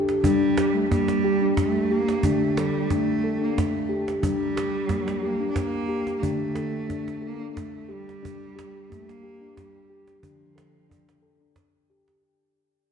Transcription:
0.00 0.20 D3 medium
0.00 0.24 G4 medium
0.09 cajon slap soft
0.22 0.75 G3 medium
0.22 2.20 G3 medium
0.22 0.58 D4 medium
0.22 cajon bass soft
0.43 cajon slap soft
0.57 0.91 G4 medium
0.57 cajon slap medium
0.74 0.89 A3 medium
0.74 cajon slap soft
0.90 1.53 G3 medium
0.90 1.24 A#3 medium
0.90 cajon bass soft
0.90 cajon slap soft
1.08 cajon slap soft
1.24 1.42 G4 medium
1.42 1.75 D4 medium
1.57 1.93 A3 medium
1.57 cajon bass soft
1.57 cajon slap soft
1.91 2.26 A#3 medium
1.91 2.24 G4 medium
1.91 cajon slap soft
2.08 cajon slap soft
2.23 4.19 D3 medium
2.23 2.60 A3 medium
2.23 2.57 D4 medium
2.23 cajon bass soft
2.57 2.93 G3 medium
2.57 2.91 A4 medium
2.57 cajon slap soft
2.90 3.45 A3 medium
2.90 3.24 D4 medium
2.90 cajon bass soft
2.90 cajon slap soft
3.24 3.41 A4 medium
3.41 3.60 A#3 medium
3.41 3.74 D4 medium
3.41 cajon slap soft
3.58 4.08 A3 medium
3.58 cajon bass soft
3.58 cajon slap soft
3.75 cajon slap soft
3.89 4.23 G4 medium
4.08 cajon slap soft
4.23 6.19 G3 medium
4.23 5.27 G3 medium
4.23 4.56 D4 medium
4.23 cajon bass soft
4.42 cajon slap soft
4.56 4.90 G4 medium
4.56 cajon slap medium
4.75 cajon slap soft
4.89 5.23 A#3 medium
4.89 cajon bass soft
4.89 cajon slap soft
5.08 cajon slap soft
5.23 5.50 A#3 medium
5.23 5.41 G4 medium
5.40 5.74 D4 medium
5.51 5.61 D4 medium
5.56 6.18 A#3 medium
5.56 cajon bass soft
5.56 cajon slap soft
5.89 6.22 G4 medium
5.89 cajon slap soft
6.07 cajon slap soft
6.18 6.25 A#3 medium
6.22 8.19 D3 medium
6.22 7.29 A3 medium
6.22 6.56 D4 medium
6.22 cajon bass soft
6.40 cajon slap soft
6.55 6.89 A4 soft
6.55 cajon slap soft
6.74 cajon slap soft
6.89 7.23 D4 medium
6.89 cajon bass soft
6.89 cajon slap soft
7.08 cajon slap soft
7.22 7.40 A4 soft
7.27 7.51 A#3 medium
7.40 7.73 D4 medium
7.51 7.58 A#3 medium
7.57 7.94 A3 medium
7.57 cajon bass soft
7.57 cajon slap soft
7.89 8.94 G3 medium
7.89 8.22 G4 medium
7.89 cajon slap soft
8.09 cajon slap soft
8.23 10.19 G3 medium
8.23 8.56 D4 medium
8.23 cajon bass soft
8.43 cajon slap soft
8.56 8.89 G4 medium
8.56 cajon slap soft
8.78 cajon slap soft
8.90 9.10 A3 medium
8.90 9.23 A#3 medium
8.90 cajon bass soft
8.90 cajon slap soft
9.08 9.61 A#3 medium
9.08 cajon slap soft
9.23 9.41 G4 medium
9.41 9.74 D4 medium
9.57 10.25 G3 medium
9.57 cajon bass soft
9.57 cajon slap soft
9.90 10.23 G4 medium
9.90 cajon slap soft
10.08 cajon slap soft
10.23 12.20 D3 medium
10.23 11.54 F3 medium
10.23 10.57 D4 medium
10.23 cajon bass soft
10.56 10.90 A4 medium
10.56 cajon slap soft
10.76 cajon slap soft
10.89 11.23 D4 medium
10.89 cajon bass soft
11.09 cajon slap soft
11.22 11.41 A4 medium
11.40 11.74 D4 medium
11.40 cajon slap soft
11.56 cajon bass soft
11.56 cajon slap soft
11.90 12.24 G4 medium
11.90 cajon slap soft
12.08 cajon slap soft

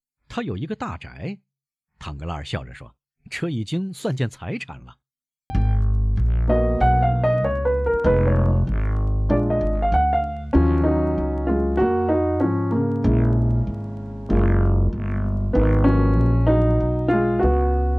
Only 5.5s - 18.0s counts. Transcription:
5.50 5.72 G5 loud
5.55 6.14 G#1 loud
6.17 6.77 A#1 medium
6.48 8.00 A#3 medium
6.48 8.01 B3 soft
6.48 8.01 F#4 medium
6.48 6.81 D#5 medium
6.80 7.43 B1 medium
6.80 7.02 F#5 loud
7.02 7.23 F5 medium
7.23 7.44 D#5 loud
7.43 7.90 C#2 medium
7.43 7.65 C#5 medium
7.65 7.86 B4 medium
7.86 8.06 A#4 medium
7.93 muted upright bass stroke soft
8.04 8.64 F1 loud
8.04 8.49 G#3 medium
8.04 8.49 B3 soft
8.04 8.49 D#4 medium
8.04 8.27 B4 loud
8.27 8.55 C#5 medium
8.67 9.27 G#1 medium
9.29 9.59 A#1 loud
9.29 9.74 G#3 medium
9.29 9.74 D4 medium
9.29 9.74 F4 medium
9.29 9.36 D5 medium
9.50 9.82 D#5 medium
9.61 9.91 G#1 medium
9.82 9.94 F5 medium
9.92 10.52 D2 loud
9.92 10.13 F#5 loud
10.13 10.41 F5 medium
10.53 11.14 D#2 loud
10.53 10.84 F3 medium
10.53 10.85 F#3 medium
10.53 11.44 C#4 medium
10.53 11.44 F4 medium
10.83 11.45 F#3 medium
10.83 11.49 D#4 medium
11.18 11.77 C#2 medium
11.48 11.76 F#3 soft
11.48 11.78 G#3 medium
11.48 11.77 C#4 soft
11.48 11.77 F4 medium
11.77 12.42 F2 medium
11.77 12.09 A#3 medium
11.77 12.07 F#4 loud
12.09 12.39 D#4 medium
12.09 12.41 F#4 medium
12.40 13.01 G#2 medium
12.40 12.72 F3 medium
12.40 12.70 C#4 medium
12.71 14.57 C#3 medium
12.71 14.28 A#3 medium
13.04 13.64 A#1 loud
13.04 14.25 G#3 medium
13.04 14.25 C#4 medium
13.04 14.26 E4 medium
13.67 14.27 G#1 medium
14.29 14.89 F#1 loud
14.29 15.50 G#3 medium
14.29 15.51 A#3 soft
14.29 15.51 F4 medium
14.93 15.52 G1 medium
15.53 16.18 G#1 loud
15.53 15.84 D#3 medium
15.53 15.84 B3 medium
15.84 16.45 F3 medium
15.84 16.30 F#3 medium
15.84 16.30 A#3 medium
15.84 16.30 B3 soft
15.84 16.49 C#4 loud
16.18 16.77 A#1 medium
16.47 17.08 F#3 medium
16.47 17.06 D#4 loud
16.81 17.40 B1 medium
17.08 17.42 F4 loud
17.12 17.41 G#3 medium
17.39 17.98 C#2 medium
17.39 17.96 B3 medium
17.39 17.98 F#4 medium

